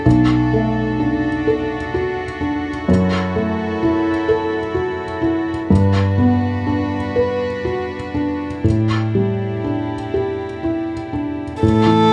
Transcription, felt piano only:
0, 0, Header, 1, 2, 480
1, 0, Start_track
1, 0, Tempo, 941915
1, 26, Time_signature, 6, 3, 24, 8
1, 2906, Tempo, 974026
1, 3866, Tempo, 991736
1, 6029, End_track
2, 0, Start_track
2, 0, Title_t, "Felt piano"
2, 0, Program_c, 0, 0
2, 0, Control_c, 0, 64, 127
2, 29, Note_on_c, 0, 35, 55
2, 35, Control_c, 0, 64, 0
2, 114, Control_c, 0, 64, 127
2, 272, Note_on_c, 0, 57, 42
2, 508, Note_on_c, 0, 62, 40
2, 654, Note_off_c, 0, 57, 0
2, 751, Note_on_c, 0, 69, 48
2, 892, Note_off_c, 0, 62, 0
2, 989, Note_on_c, 0, 66, 43
2, 1132, Note_off_c, 0, 69, 0
2, 1227, Note_on_c, 0, 62, 41
2, 1373, Note_off_c, 0, 66, 0
2, 1449, Note_off_c, 0, 35, 0
2, 1468, Note_off_c, 0, 62, 0
2, 1470, Note_on_c, 0, 42, 54
2, 1478, Control_c, 0, 64, 0
2, 1569, Control_c, 0, 64, 127
2, 1711, Note_on_c, 0, 57, 38
2, 1950, Note_on_c, 0, 64, 40
2, 2089, Note_off_c, 0, 57, 0
2, 2184, Note_on_c, 0, 69, 46
2, 2328, Note_off_c, 0, 64, 0
2, 2418, Note_on_c, 0, 66, 38
2, 2565, Note_off_c, 0, 69, 0
2, 2658, Note_on_c, 0, 64, 38
2, 2806, Note_off_c, 0, 66, 0
2, 2885, Note_off_c, 0, 42, 0
2, 2903, Note_off_c, 0, 64, 0
2, 2907, Note_on_c, 0, 43, 50
2, 2913, Control_c, 0, 64, 0
2, 3007, Control_c, 0, 64, 127
2, 3141, Note_on_c, 0, 59, 40
2, 3381, Note_on_c, 0, 62, 38
2, 3526, Note_off_c, 0, 59, 0
2, 3623, Note_on_c, 0, 71, 39
2, 3766, Note_off_c, 0, 62, 0
2, 3865, Note_on_c, 0, 66, 35
2, 4008, Note_off_c, 0, 71, 0
2, 4105, Note_on_c, 0, 62, 34
2, 4250, Note_off_c, 0, 66, 0
2, 4329, Note_off_c, 0, 43, 0
2, 4345, Note_on_c, 0, 45, 41
2, 4347, Note_off_c, 0, 62, 0
2, 4357, Control_c, 0, 64, 0
2, 4453, Control_c, 0, 64, 127
2, 4591, Note_on_c, 0, 55, 32
2, 4830, Note_on_c, 0, 62, 33
2, 4976, Note_off_c, 0, 55, 0
2, 5070, Note_on_c, 0, 67, 35
2, 5214, Note_off_c, 0, 62, 0
2, 5309, Note_on_c, 0, 64, 34
2, 5455, Note_off_c, 0, 67, 0
2, 5550, Note_on_c, 0, 62, 35
2, 5696, Note_off_c, 0, 64, 0
2, 5771, Note_off_c, 0, 45, 0
2, 5790, Note_off_c, 0, 62, 0
2, 5790, Note_on_c, 0, 45, 46
2, 5800, Control_c, 0, 64, 0
2, 5875, Control_c, 0, 64, 127
2, 5905, Note_on_c, 0, 52, 34
2, 6029, Note_off_c, 0, 45, 0
2, 6029, Note_off_c, 0, 52, 0
2, 6029, End_track
0, 0, End_of_file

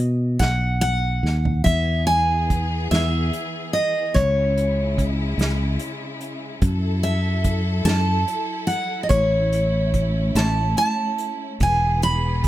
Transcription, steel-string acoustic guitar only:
0, 0, Header, 1, 2, 480
1, 0, Start_track
1, 0, Key_signature, 4, "major"
1, 0, Tempo, 837989
1, 951, Time_signature, 6, 3, 24, 8
1, 1910, Tempo, 823045
1, 4790, Tempo, 833333
1, 7208, End_track
2, 0, Start_track
2, 0, Title_t, "Steel-string acoustic guitar"
2, 0, Program_c, 0, 25
2, 0, Note_on_c, 0, 75, 78
2, 226, Note_on_c, 0, 78, 94
2, 449, Note_off_c, 0, 75, 0
2, 459, Note_off_c, 0, 78, 0
2, 466, Note_on_c, 0, 78, 103
2, 927, Note_off_c, 0, 78, 0
2, 939, Note_on_c, 0, 76, 96
2, 1182, Note_off_c, 0, 76, 0
2, 1184, Note_on_c, 0, 80, 98
2, 1665, Note_off_c, 0, 80, 0
2, 1667, Note_on_c, 0, 76, 90
2, 2125, Note_off_c, 0, 76, 0
2, 2142, Note_on_c, 0, 75, 87
2, 2382, Note_on_c, 0, 73, 78
2, 2394, Note_off_c, 0, 75, 0
2, 2902, Note_off_c, 0, 73, 0
2, 4067, Note_on_c, 0, 76, 84
2, 4542, Note_off_c, 0, 76, 0
2, 4544, Note_on_c, 0, 81, 112
2, 5003, Note_off_c, 0, 81, 0
2, 5018, Note_on_c, 0, 78, 99
2, 5209, Note_off_c, 0, 78, 0
2, 5228, Note_on_c, 0, 75, 61
2, 5259, Note_off_c, 0, 75, 0
2, 5262, Note_on_c, 0, 73, 86
2, 5994, Note_on_c, 0, 81, 97
2, 6008, Note_off_c, 0, 73, 0
2, 6227, Note_off_c, 0, 81, 0
2, 6234, Note_on_c, 0, 81, 99
2, 6720, Note_off_c, 0, 81, 0
2, 6722, Note_on_c, 0, 80, 92
2, 6953, Note_off_c, 0, 80, 0
2, 6955, Note_on_c, 0, 83, 94
2, 7208, Note_off_c, 0, 83, 0
2, 7208, End_track
0, 0, End_of_file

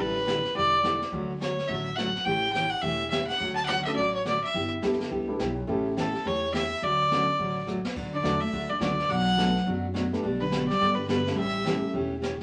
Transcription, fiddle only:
0, 0, Header, 1, 2, 480
1, 0, Start_track
1, 0, Key_signature, 2, "major"
1, 0, Tempo, 284630
1, 1901, Time_signature, 4, 2, 24, 8
1, 20960, End_track
2, 0, Start_track
2, 0, Title_t, "Fiddle"
2, 0, Program_c, 0, 110
2, 2, Note_on_c, 0, 71, 105
2, 944, Note_off_c, 0, 71, 0
2, 954, Note_on_c, 0, 74, 102
2, 1666, Note_off_c, 0, 74, 0
2, 2381, Note_on_c, 0, 73, 81
2, 2833, Note_on_c, 0, 76, 91
2, 2858, Note_off_c, 0, 73, 0
2, 3295, Note_on_c, 0, 78, 90
2, 3320, Note_off_c, 0, 76, 0
2, 3791, Note_on_c, 0, 79, 107
2, 3816, Note_off_c, 0, 78, 0
2, 4239, Note_off_c, 0, 79, 0
2, 4249, Note_on_c, 0, 79, 94
2, 4550, Note_on_c, 0, 78, 88
2, 4575, Note_off_c, 0, 79, 0
2, 4749, Note_on_c, 0, 76, 98
2, 4774, Note_off_c, 0, 78, 0
2, 5216, Note_off_c, 0, 76, 0
2, 5226, Note_on_c, 0, 76, 85
2, 5495, Note_off_c, 0, 76, 0
2, 5505, Note_on_c, 0, 78, 99
2, 5974, Note_off_c, 0, 78, 0
2, 5992, Note_on_c, 0, 81, 100
2, 6151, Note_off_c, 0, 81, 0
2, 6161, Note_on_c, 0, 78, 100
2, 6461, Note_off_c, 0, 78, 0
2, 6483, Note_on_c, 0, 76, 90
2, 6656, Note_off_c, 0, 76, 0
2, 6667, Note_on_c, 0, 74, 95
2, 6955, Note_off_c, 0, 74, 0
2, 6989, Note_on_c, 0, 73, 82
2, 7165, Note_off_c, 0, 73, 0
2, 7196, Note_on_c, 0, 74, 85
2, 7461, Note_off_c, 0, 74, 0
2, 7477, Note_on_c, 0, 76, 91
2, 7922, Note_off_c, 0, 76, 0
2, 10098, Note_on_c, 0, 69, 91
2, 10571, Note_on_c, 0, 73, 104
2, 10596, Note_off_c, 0, 69, 0
2, 11015, Note_off_c, 0, 73, 0
2, 11025, Note_on_c, 0, 76, 104
2, 11529, Note_on_c, 0, 74, 111
2, 11554, Note_off_c, 0, 76, 0
2, 12953, Note_off_c, 0, 74, 0
2, 13717, Note_on_c, 0, 74, 83
2, 14169, Note_on_c, 0, 76, 90
2, 14194, Note_off_c, 0, 74, 0
2, 14664, Note_on_c, 0, 74, 86
2, 14690, Note_off_c, 0, 76, 0
2, 14837, Note_off_c, 0, 74, 0
2, 14847, Note_on_c, 0, 74, 90
2, 15345, Note_on_c, 0, 78, 111
2, 15370, Note_off_c, 0, 74, 0
2, 16301, Note_off_c, 0, 78, 0
2, 17542, Note_on_c, 0, 71, 82
2, 17992, Note_off_c, 0, 71, 0
2, 18004, Note_on_c, 0, 74, 98
2, 18464, Note_on_c, 0, 71, 82
2, 18489, Note_off_c, 0, 74, 0
2, 18665, Note_off_c, 0, 71, 0
2, 18675, Note_on_c, 0, 71, 85
2, 19132, Note_off_c, 0, 71, 0
2, 19179, Note_on_c, 0, 76, 108
2, 20071, Note_off_c, 0, 76, 0
2, 20960, End_track
0, 0, End_of_file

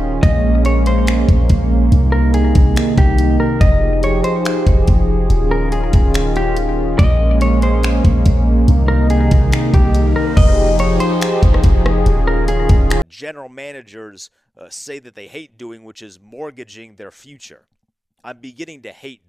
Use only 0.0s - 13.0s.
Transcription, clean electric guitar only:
0, 0, Header, 1, 2, 480
1, 0, Start_track
1, 0, Key_signature, -4, "minor"
1, 0, Tempo, 422535
1, 261, Time_signature, 4, 2, 24, 8
1, 14791, End_track
2, 0, Start_track
2, 0, Title_t, "Clean electric guitar"
2, 0, Program_c, 0, 27
2, 260, Note_on_c, 0, 75, 95
2, 712, Note_off_c, 0, 75, 0
2, 747, Note_on_c, 0, 73, 89
2, 972, Note_off_c, 0, 73, 0
2, 988, Note_on_c, 0, 72, 79
2, 2139, Note_off_c, 0, 72, 0
2, 2410, Note_on_c, 0, 70, 83
2, 2643, Note_off_c, 0, 70, 0
2, 2661, Note_on_c, 0, 68, 89
2, 3338, Note_off_c, 0, 68, 0
2, 3387, Note_on_c, 0, 67, 74
2, 3835, Note_off_c, 0, 67, 0
2, 3861, Note_on_c, 0, 70, 75
2, 4089, Note_off_c, 0, 70, 0
2, 4099, Note_on_c, 0, 75, 99
2, 4551, Note_off_c, 0, 75, 0
2, 4587, Note_on_c, 0, 73, 79
2, 4813, Note_off_c, 0, 73, 0
2, 4819, Note_on_c, 0, 72, 80
2, 5975, Note_off_c, 0, 72, 0
2, 6263, Note_on_c, 0, 70, 76
2, 6490, Note_off_c, 0, 70, 0
2, 6500, Note_on_c, 0, 68, 82
2, 7177, Note_off_c, 0, 68, 0
2, 7232, Note_on_c, 0, 67, 87
2, 7455, Note_off_c, 0, 67, 0
2, 7939, Note_on_c, 0, 75, 98
2, 8391, Note_off_c, 0, 75, 0
2, 8427, Note_on_c, 0, 73, 89
2, 8652, Note_off_c, 0, 73, 0
2, 8667, Note_on_c, 0, 72, 81
2, 9819, Note_off_c, 0, 72, 0
2, 10090, Note_on_c, 0, 70, 88
2, 10324, Note_off_c, 0, 70, 0
2, 10342, Note_on_c, 0, 68, 87
2, 11018, Note_off_c, 0, 68, 0
2, 11067, Note_on_c, 0, 67, 74
2, 11515, Note_off_c, 0, 67, 0
2, 11541, Note_on_c, 0, 70, 77
2, 11769, Note_off_c, 0, 70, 0
2, 11778, Note_on_c, 0, 75, 102
2, 12231, Note_off_c, 0, 75, 0
2, 12266, Note_on_c, 0, 73, 83
2, 12492, Note_off_c, 0, 73, 0
2, 12499, Note_on_c, 0, 72, 87
2, 13654, Note_off_c, 0, 72, 0
2, 13944, Note_on_c, 0, 70, 79
2, 14171, Note_off_c, 0, 70, 0
2, 14181, Note_on_c, 0, 68, 91
2, 14791, Note_off_c, 0, 68, 0
2, 14791, End_track
0, 0, End_of_file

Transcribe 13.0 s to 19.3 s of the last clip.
general managers uh, say that they hate doing, which is mortgaging their future. I'm beginning to hate